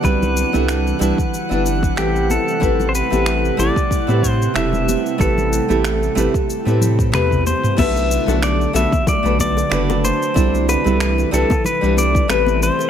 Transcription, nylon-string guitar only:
X:1
M:4/4
L:1/16
Q:"Swing 16ths" 1/4=93
K:Clyd
V:1 name="Nylon-string guitar"
[G,CDEB]3 [G,CDEA]3 [G,CDEB] z2 [G,CDEB]3 [A,CEGB]4 | [A,CEGB]3 [A,CEGA]3 [A,CEGB] z2 [A,CEGB]3 [A,CEGB]4 | [A,CEGB]3 [A,CEGA]3 [A,CEGB] z2 [A,CEGB]3 [A,CEGB]4 | [A,B,DFB]3 [A,B,DFA]3 [A,B,DFB] z2 [A,B,DFB]3 [A,B,DFB]4 |
[G,CDEc]3 [G,CDEA]3 [G,CDEB] z2 [G,CDEB]3 [A,CEGB]4 |]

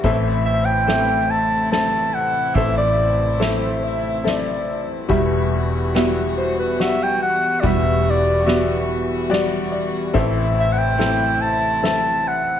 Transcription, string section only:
X:1
M:3/4
L:1/8
Q:1/4=71
K:Ador
V:1 name="String section"
[C,E,A,E]6- | [C,E,A,E]6 | [E,G,B,F]6- | [E,G,B,F]6 |
[C,A,E]6 |]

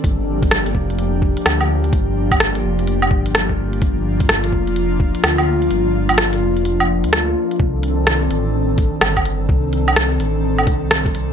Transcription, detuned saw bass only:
X:1
M:4/4
L:1/16
Q:"Swing 16ths" 1/4=127
K:Cdor
V:1 name="Detuned saw bass" clef=bass
G,,,6 F,,,4- F,,, z D,,4 | G,,,6 F,,,4 G,,,6 | G,,,6 F,,,4- F,,, z D,,4 | G,,,6 F,,,4- F,,, D,,3 z2 |
C,,6 A,,,4- A,,, z G,,,4 | C,,6 A,,,4 C,,6 |]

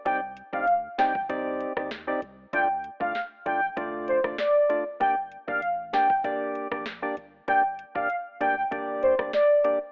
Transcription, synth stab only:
X:1
M:4/4
L:1/16
Q:1/4=97
K:Gm
V:1 name="Synth stab"
[CEGd] z2 [CEGd] z2 [CEGd] z [CEGd]3 [CEGd] z [CEGd] z2 | [A,DFd] z2 [A,DFd] z2 [A,DFd] z [A,DFd]3 [A,DFd] z2 [A,DFd] z | [B,DGd] z2 [B,DGd] z2 [B,DGd] z [B,DGd]3 [B,DGd] z [B,DGd] z2 | [B,DGd] z2 [B,DGd] z2 [B,DGd] z [B,DGd]3 [B,DGd] z2 [B,DGd] z |]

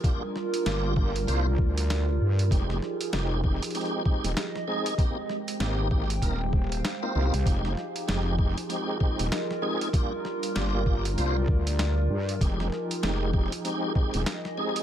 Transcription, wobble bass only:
X:1
M:4/4
L:1/16
Q:"Swing 16ths" 1/4=97
K:Fdor
V:1 name="Wobble bass" clef=bass
z4 G,,,4 C,,2 D,,4 G,,2 | F,,,2 z2 F,,,3 z4 E,,, z4 | z4 A,,,4 E,,,4 z2 C,, C,, | F,,,2 z2 F,,,3 z4 E,,, z4 |
z4 G,,,4 C,,2 D,,4 G,,2 | F,,,2 z2 F,,,3 z4 E,,, z4 |]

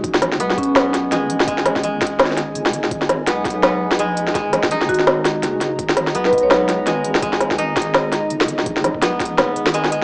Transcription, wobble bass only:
X:1
M:4/4
L:1/8
Q:"Swing 16ths" 1/4=167
K:G#m
V:1 name="Wobble bass" clef=bass
G,,,2 B,,,4 G,,,2 | G,,,3 G,,,3 F,,,2 | G,,,2 B,,,4 A,,,2 | G,,,3 G,,,3 F,,,2 |
G,,,2 B,,,4 G,,,2 | G,,,3 G,,,3 F,,,2 | G,,,2 A,,,3 G,,,3 |]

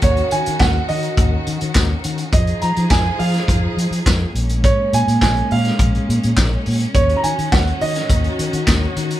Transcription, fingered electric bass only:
X:1
M:4/4
L:1/16
Q:1/4=104
K:Ebm
V:1 name="Fingered electric bass" clef=bass
E,,2 E, E, E,,2 E,2 E,,2 E, E, E,,2 E,2 | F,,2 F, F, F,,2 F,2 F,,2 F, F, F,,2 B,,,2- | B,,,2 B,, B,, B,,,2 B,,2 B,,,2 B,, B,, B,,,2 B,,2 | E,,2 E, E, E,,2 E,2 E,,2 E, E, E,,2 E,2 |]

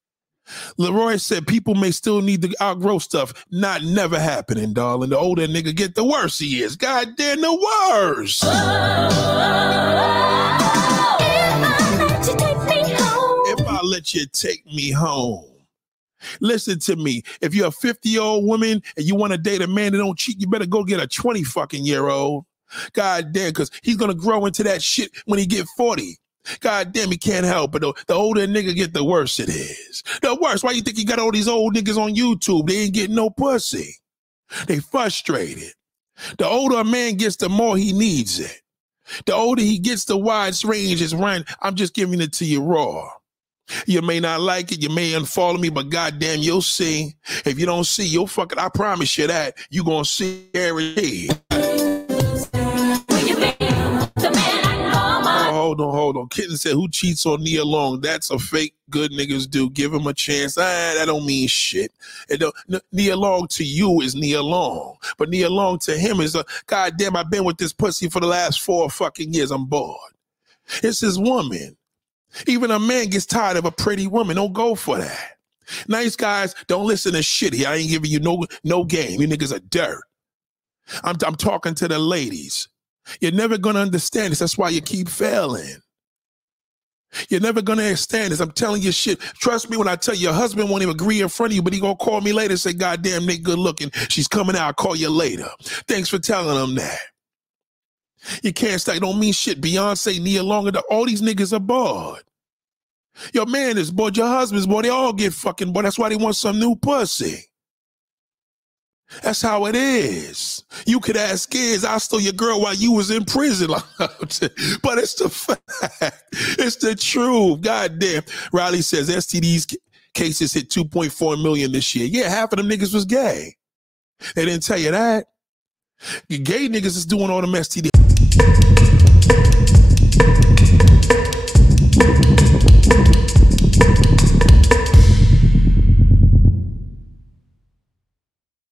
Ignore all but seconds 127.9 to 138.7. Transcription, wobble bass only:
X:1
M:4/4
L:1/16
Q:"Swing 16ths" 1/4=133
K:Clyd
V:1 name="Wobble bass" clef=bass
E,,,3 E,,,6 E,,2 E,,,4- E,,, | E,,,3 E,,,6- E,,, E,, z4 z | C,,3 C,,6 G,,,2 C,,3 z2 | D,,,3 D,,,6- D,,, D,, z3 E,,,2- |
E,,,12 z4 | z16 |]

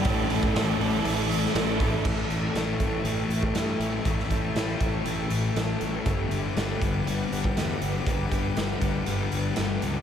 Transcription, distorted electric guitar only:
X:1
M:4/4
L:1/8
Q:1/4=120
K:Amix
V:1 name="Distorted electric guitar" clef=bass
[A,,E,A,] [E,A,] [A,,E,A,]2 [A,,E,A,] [E,A,] [A,,E,A,] [E,A,] | [A,,E,A,]2 [A,,E,A,]2 [A,,E,A,]2 [A,,E,A,]2 | [A,,E,A,]2 [A,,E,A,]2 [A,,E,A,]2 [A,,E,A,]2 | [G,,D,G,]2 [G,,D,G,]2 [G,,D,G,]2 [G,,D,G,]2 |
[G,,D,G,]2 [G,,D,G,]2 [G,,D,G,]2 [G,,D,G,]2 |]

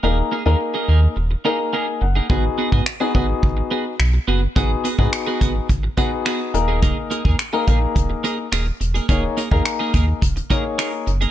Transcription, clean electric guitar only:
X:1
M:4/4
L:1/16
Q:1/4=106
K:G#m
V:1 name="Clean electric guitar"
[A,DG] z [A,DG] [A,DG] z [A,DG] [A,DG] z3 [A,DG] z [A,DG] z2 [A,DG] | [B,FG] z [B,FG] [B,FG] z [B,FG] [B,FG] z3 [B,FG] z3 [B,FG] z | [B,FG] z [B,FG] [B,FG] z [B,FG] [B,FG] z3 [B,FG] z [B,FG] z2 [A,DG] | [A,DG] z [A,DG] [A,DG] z [A,DG] [A,DG] z3 [A,DG] z [A,DG] z2 [A,DG] |
[A,DG] z [A,DG] [A,DG] z [A,DG] [A,DG] z3 [A,DG] z [A,DG] z2 [A,DG] |]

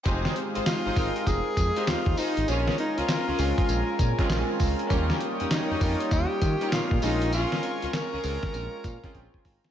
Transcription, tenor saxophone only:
X:1
M:4/4
L:1/16
Q:"Swing 16ths" 1/4=99
K:Bbdor
V:1 name="Tenor saxophone"
z4 F4 A4 F2 E2 | D2 E F8 z4 z | z4 E4 G4 F2 E2 | F4 B8- B2 z2 |]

